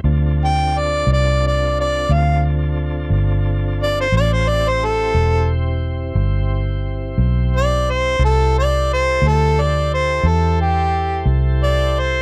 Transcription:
0.04 1.03 D2 medium
0.04 4.08 C4 medium
0.04 4.08 D4 medium
0.04 4.08 F4 medium
0.04 4.09 A4 medium
0.45 0.80 G5 medium
0.78 1.08 D5 medium
1.07 2.05 C2 medium
1.13 1.43 D5 medium
1.47 1.77 D5 medium
1.80 2.14 D5 medium
2.09 3.08 D2 medium
2.09 2.43 F5 medium
3.10 4.09 G1 medium
3.83 3.96 D5 medium
4.01 4.14 C5 medium
4.12 5.11 A1 medium
4.12 4.47 C#4 medium
4.12 4.47 F4 medium
4.12 4.47 G#4 medium
4.12 4.46 C5 medium
4.17 4.34 D5 medium
4.33 4.50 C5 medium
4.47 8.17 C4 medium
4.47 8.17 E4 medium
4.47 8.16 G4 medium
4.47 8.16 C5 medium
4.47 4.70 D5 medium
4.68 4.86 C5 medium
4.85 5.48 A4 medium
5.14 6.13 E1 medium
6.15 7.14 G1 medium
7.18 8.17 B1 medium
7.56 7.92 D5 medium
7.90 8.21 C5 medium
8.19 9.18 C2 medium
8.19 12.22 E4 medium
8.19 12.22 G4 medium
8.19 12.22 A4 medium
8.19 12.22 C5 medium
8.25 8.55 A4 medium
8.58 8.89 D5 medium
8.93 9.29 C5 medium
9.22 10.20 D2 medium
9.27 9.63 A4 medium
9.61 9.91 D5 medium
9.94 10.29 C5 medium
10.23 11.22 E2 medium
10.28 10.58 A4 medium
10.62 11.25 G4 medium
11.26 12.22 C2 medium
11.63 12.01 D5 medium
11.99 12.22 C5 medium

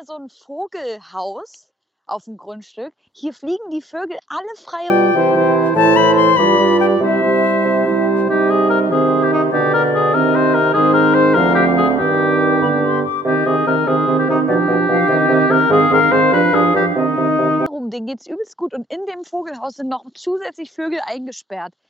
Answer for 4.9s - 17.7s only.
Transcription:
4.90 5.08 B2 medium
4.90 5.14 G3 soft
4.90 5.15 F4 soft
4.90 5.15 D5 soft
4.90 5.53 G5 medium
5.14 5.69 C3 medium
5.14 5.34 E3 soft
5.14 5.35 E4 soft
5.14 5.35 C5 soft
5.35 5.75 E3 medium
5.35 5.75 E4 medium
5.35 5.75 C5 medium
5.76 6.30 A2 medium
5.76 5.96 E3 soft
5.76 5.96 E4 soft
5.76 5.96 C5 soft
5.76 5.98 A5 medium
5.96 6.37 E3 medium
5.96 6.38 E4 medium
5.96 6.37 C5 medium
5.96 6.15 B5 medium
6.16 6.38 C6 medium
6.37 6.93 G2 medium
6.37 6.58 G3 soft
6.37 6.58 F4 soft
6.37 6.59 D5 soft
6.37 6.79 B5 medium
6.59 7.00 G3 soft
6.59 7.00 F4 soft
6.59 7.00 D5 soft
6.80 6.86 G5 medium
7.00 7.48 C3 medium
7.00 7.22 G3 soft
7.00 7.22 E4 soft
7.00 7.22 C5 soft
7.00 8.05 E5 medium
7.22 7.85 G3 soft
7.22 7.85 E4 soft
7.22 7.85 C5 soft
7.65 8.21 C3 medium
7.86 8.28 G3 soft
7.86 8.28 E4 soft
7.86 8.28 C5 soft
8.28 9.49 C3 soft
8.28 8.93 G3 soft
8.28 8.88 D#4 soft
8.28 8.51 G4 medium
8.28 8.93 D#5 soft
8.50 8.69 G#4 medium
8.69 8.79 A#4 medium
8.91 9.52 D#3 soft
8.91 9.52 C4 soft
8.91 9.24 G#4 soft
8.91 9.54 C5 soft
9.23 9.32 G4 soft
9.33 9.42 D#4 soft
9.52 10.15 B2 soft
9.52 10.15 D3 soft
9.52 10.13 D4 soft
9.52 9.73 G4 medium
9.52 10.16 D5 soft
9.73 9.83 A#4 medium
9.94 10.16 G#4 medium
10.14 10.75 C3 medium
10.14 10.74 D#3 soft
10.14 10.59 C4 soft
10.14 10.37 A#4 medium
10.14 10.73 D#5 medium
10.35 10.56 C5 medium
10.54 10.73 A#4 medium
10.73 11.38 G#2 medium
10.73 11.38 D#3 soft
10.73 11.33 C4 soft
10.73 10.93 G#4 medium
10.73 11.38 C5 medium
10.93 11.15 A#4 medium
11.14 11.35 C5 medium
11.34 12.01 D2 soft
11.34 11.82 F3 soft
11.34 11.98 C4 soft
11.34 11.54 A#4 medium
11.34 11.98 F5 medium
11.55 11.65 G4 medium
11.77 11.87 G#4 medium
11.98 12.61 G2 soft
11.98 12.64 D#3 soft
11.98 12.65 C4 soft
11.98 13.01 G4 medium
11.98 12.57 G5 soft
12.61 13.03 G2 soft
12.61 13.04 D3 soft
12.61 13.05 B3 soft
12.61 12.67 B5 soft
12.85 13.03 C6 soft
13.04 13.24 D6 soft
13.24 13.34 C3 soft
13.24 13.46 D#3 soft
13.24 13.45 C4 soft
13.24 13.48 G4 soft
13.24 13.89 D#5 soft
13.46 13.55 C3 soft
13.46 13.66 D#3 soft
13.46 13.66 C4 soft
13.46 13.66 G#4 soft
13.67 13.76 C3 soft
13.67 13.87 D#3 soft
13.67 13.87 C4 soft
13.67 13.89 A#4 medium
13.87 13.96 C3 soft
13.87 14.07 D#3 soft
13.87 14.08 C4 soft
13.87 14.18 G#4 soft
13.87 14.47 C5 soft
14.08 14.17 C3 soft
14.08 14.28 D#3 soft
14.08 14.28 C4 soft
14.19 14.28 G4 soft
14.28 14.38 C3 soft
14.28 14.48 D#3 soft
14.28 14.48 C4 soft
14.28 14.39 D#4 soft
14.48 14.57 B2 soft
14.48 14.68 F3 soft
14.48 14.68 D4 soft
14.48 15.52 G4 medium
14.48 14.54 D5 soft
14.68 14.77 B2 soft
14.68 14.88 F3 soft
14.68 14.89 D4 soft
14.68 14.74 D#5 soft
14.89 14.98 B2 soft
14.89 15.08 F3 soft
14.89 15.09 D4 soft
14.89 15.10 F5 medium
15.08 15.18 C3 soft
15.08 15.29 D#3 soft
15.08 15.30 C4 soft
15.08 15.46 D#5 medium
15.29 15.38 C3 medium
15.29 15.48 D#3 soft
15.29 15.50 C4 soft
15.49 15.59 C3 soft
15.49 15.69 D#3 soft
15.49 15.70 C4 soft
15.49 15.71 A#4 medium
15.69 15.79 G#2 medium
15.69 15.89 D#3 soft
15.69 15.90 C4 soft
15.69 15.91 G#4 medium
15.69 16.93 F5 medium
15.90 16.00 G#2 medium
15.90 16.10 D#3 soft
15.90 16.11 C4 soft
15.90 16.13 A#4 medium
16.11 16.21 G#2 soft
16.11 16.32 D#3 soft
16.11 16.32 C4 soft
16.11 16.33 C5 medium
16.32 16.41 G2 medium
16.32 16.53 F3 soft
16.32 16.53 D4 soft
16.32 16.56 B4 medium
16.53 16.62 G2 soft
16.53 16.74 F3 soft
16.53 16.74 D4 soft
16.53 16.75 G#4 medium
16.74 16.84 G2 soft
16.74 16.95 F3 soft
16.74 16.96 D4 soft
16.74 16.85 G4 medium
16.95 17.05 C3 soft
16.95 17.17 D#3 soft
16.95 17.17 C4 soft
16.95 17.66 D#4 soft
16.95 17.55 D#5 soft
17.17 17.27 C3 soft
17.17 17.38 D#3 soft
17.17 17.38 C4 soft
17.39 17.48 C3 soft
17.39 17.60 D#3 soft
17.39 17.60 C4 soft
17.59 17.66 C3 soft
17.59 17.66 D#3 soft
17.59 17.66 C4 soft
17.59 17.66 G5 soft

